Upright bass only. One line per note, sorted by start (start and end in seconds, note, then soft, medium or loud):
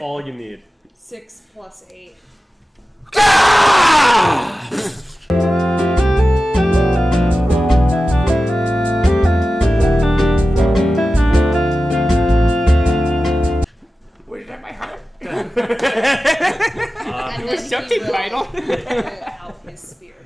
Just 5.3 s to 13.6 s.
5.30 5.93 F2 medium
5.97 6.15 C2 medium
6.17 6.34 C2 medium
6.54 6.72 F2 medium
6.74 7.46 B1 medium
7.50 7.68 E2 medium
7.70 7.87 B1 medium
8.08 8.26 B1 medium
8.27 8.99 A1 medium
9.04 9.21 E2 medium
9.23 9.40 E2 medium
9.61 9.79 A1 medium
9.80 10.52 E1 medium
10.56 10.74 A1 medium
10.75 10.93 E2 medium
11.14 11.31 A1 medium
11.33 12.05 D2 medium
12.09 12.27 A1 medium
12.29 12.46 A1 loud
12.67 12.85 D2 medium
12.86 13.58 D2 medium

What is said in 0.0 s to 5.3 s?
all you need. Six plus eight. Ah!